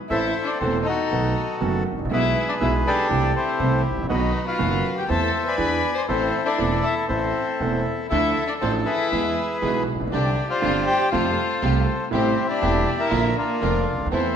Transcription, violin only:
0.09 E4
0.44 D4
0.57 C4
0.82 D#4
2.12 E4
2.49 D4
2.62 E4
2.87 D4
3.37 C4
4.11 D#4
4.48 F4
4.97 G4
5.09 A4
5.46 B4
5.94 C5
6.08 C4
6.45 D4
6.82 E4
7.09 C4
8.10 E4
8.48 D4
8.61 C4
8.86 E4
10.12 D4
10.50 F4
10.88 G4
11.13 F4
12.14 C4
12.51 D4
13.00 E4
13.37 A#3
14.12 C4

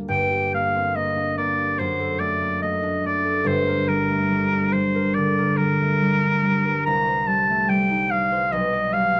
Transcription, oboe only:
0.10 G5
0.54 F5
0.96 D#5
1.38 D5
1.79 C5
2.20 D5
2.62 D#5
3.06 D5
3.47 C5
3.88 A#4
4.72 C5
5.15 D5
5.57 A#4
6.85 A#5
7.27 A5
7.69 G5
8.11 F5
8.52 D#5
8.93 F5

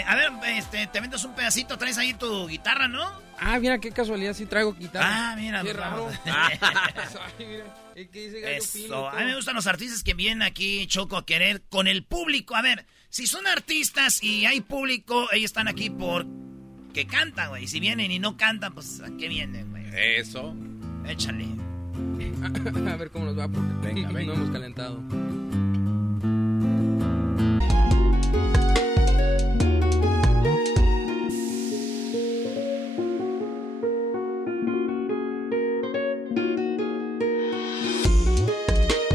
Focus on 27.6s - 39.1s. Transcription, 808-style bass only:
27.70 A#1
27.91 F#1
28.33 F#2
28.44 F#1
28.54 F#1
28.97 F#1
29.60 D#2
30.02 F#2
30.13 D#2
30.23 A#2
30.45 D#3
30.76 D#2
38.05 A#1
38.37 A#2
38.68 A#1
39.11 F2

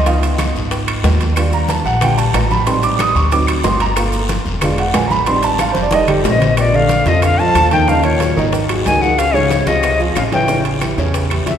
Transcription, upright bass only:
Already playing: C#2
0.55 G#1
1.03 D#2
1.85 A#1
2.33 A1
3.15 D2
3.63 G1
4.45 E1
4.93 A1
5.75 F1
6.24 A#1
7.06 F2
7.55 D#2
8.37 G#1
8.86 C#2
9.67 C#2
10.16 A1
10.97 E2
11.46 D2

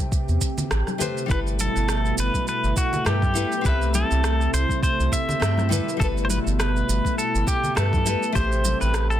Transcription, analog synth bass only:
0.29 E2
0.71 A1
1.30 G1
1.76 G1
2.18 G1
2.64 G1
3.06 G2
3.65 C2
4.11 C2
4.53 C2
5.00 C2
5.42 G2
6.01 G1
6.46 G1
6.89 G1
7.35 G1
7.77 G2
8.35 A1
8.82 A1

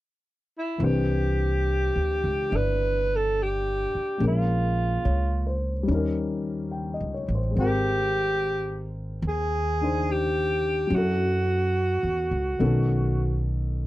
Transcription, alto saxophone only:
0.58 E4
0.84 G4
2.56 B4
3.16 A4
3.43 G4
4.27 F4
7.60 G4
9.28 G#4
10.11 G4
10.95 F#4

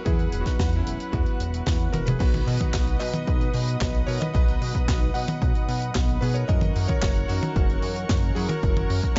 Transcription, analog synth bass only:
0.06 E2
0.33 E1
0.59 E2
0.86 E1
1.13 E2
1.40 E1
1.67 E2
1.93 E1
2.20 B1
2.47 B2
2.74 B1
3.01 B2
3.27 B1
3.54 B2
3.81 B1
4.08 B2
4.35 B1
4.61 B2
4.88 B1
5.15 B2
5.42 B1
5.68 B2
5.95 B1
6.22 B2
6.49 F#1
6.76 F#2
7.02 F#1
7.29 F#2
7.56 F#1
7.83 F#2
8.10 F#1
8.36 F#2
8.63 F#1
8.90 F#2

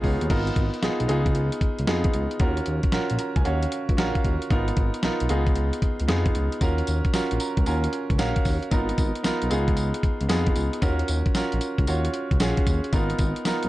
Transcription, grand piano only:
Already playing: B3 D#4 F4 G#4 D#5 F5 G#5 B5
0.04 C#5
0.30 B3 D#4 F4 A#4
0.82 B3 D#4 F4 G#4
1.08 B3 D#4 F4 G#4
1.87 B3 D#4 F4 G#4
2.40 C#4 F4 F#4 A#4
2.92 C#4 F4 F#4 A#4
3.19 A#5
3.36 G#5
3.45 C#4 F#4 C#5 F5 F#5
3.97 C#4 F4 F#4 A#4 F5
4.16 F5
4.50 B3 D#4 F4 A#4
5.03 B3 D#4 F4 A#4
5.29 B3 D#4 F4 G#4
6.08 B3 D#4 F4 G#4
6.61 C#4 F4 F#4 A#4
7.13 C#4 F4 F#4 A#4
7.40 A#5
7.66 C#4 F4 F#4 A#4 G#5
8.18 C#4 F#4 A#4 F5 F#5
8.71 B3 D#4 F4 A#4
9.23 B3 D#4 F4 A#4
9.50 B3 D#4 F4 G#4
10.29 B3 D#4 F4 G#4
10.82 C#4 F4 F#4 A#4
11.35 C#4 F4 F#4 A#4
11.87 C#4 F4 F#4 C#5
12.40 C#4 F4 F#4 G#4
12.92 B3 D#4 F4 A#4
13.45 B3 D#4 F4 A#4

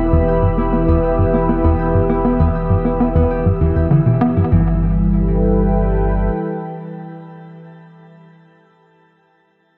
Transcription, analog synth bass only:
Already playing: B3
0.12 E2
0.42 G2
0.58 B3
0.73 B3
0.88 E2
1.18 G2
1.34 B3
1.49 B3
1.64 E2
1.94 G2
2.10 B3
2.25 B3
2.39 E2
2.70 G2
2.85 B3
3.00 B3
3.15 E2
3.45 G2
3.60 E2
3.76 E2
3.91 D3
4.06 B2
4.21 B3
4.37 G2
4.51 G2

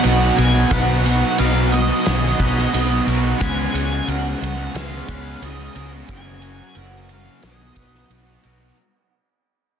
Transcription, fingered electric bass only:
0.05 B1
0.38 B1
0.71 B1
1.40 B1
2.08 B1
2.39 B1
2.74 B1
3.07 B1
3.41 C#2
3.74 C#2
4.08 C#2
4.42 C#2
4.75 C#2
5.09 C#2
5.42 C#2
5.75 C#2
6.09 F#1
6.76 F#1
7.44 B1
7.77 B1
8.10 B1
8.45 B1

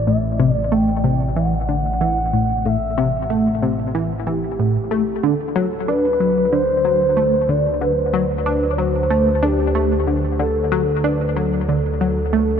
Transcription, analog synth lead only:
0.08 E5
0.54 D5
0.72 G5
1.36 F#5
2.66 E5
4.27 G4
5.23 A4
5.88 B4
6.52 C5
7.49 D5
7.81 B4
8.72 D5
8.78 C5
9.44 G4
10.40 A4
11.04 B4
11.37 A4

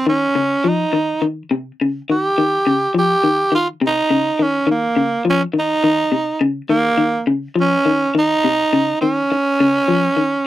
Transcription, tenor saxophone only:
0.09 C#4
0.68 D#4
2.11 G4
2.99 G4
3.55 F4
3.87 D#4
4.42 C#4
4.71 A#3
5.30 C#4
5.59 D#4
6.69 A#3
7.61 C#4
8.19 D#4
9.01 C#4

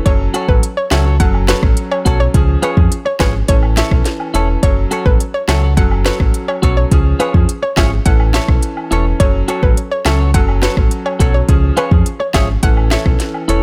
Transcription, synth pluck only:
0.06 C#5
0.49 B4
0.77 C#5
0.91 E5
1.20 F#5
1.49 B4
1.92 C#5
2.20 C#5
2.63 B4
3.06 C#5
3.20 B4
3.48 C#5
3.77 E5
4.63 C#5
5.06 B4
5.34 C#5
5.49 E5
5.77 F#5
6.06 B4
6.48 C#5
6.77 C#5
7.20 B4
7.63 C#5
7.77 E5
8.06 F#5
8.34 E5
9.20 C#5
9.63 B4
9.91 C#5
10.06 E5
10.34 F#5
10.63 B4
11.06 C#5
11.34 C#5
11.77 B4
12.20 C#5
12.34 E5
12.63 F#5
12.91 E5

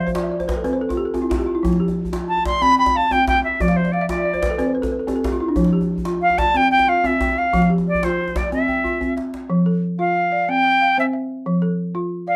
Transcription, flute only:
2.28 A5
2.46 C6
2.62 B5
2.79 B5
2.97 A5
3.12 G5
3.28 G5
3.44 E5
3.61 D5
3.76 C5
3.92 D5
4.09 D5
6.22 F5
6.38 A5
6.57 G5
6.71 G5
6.89 F5
7.06 E5
7.38 F5
7.88 D5
8.04 C5
8.37 D5
8.53 E5
9.99 F5
10.49 G5
11.00 E5
12.28 F5

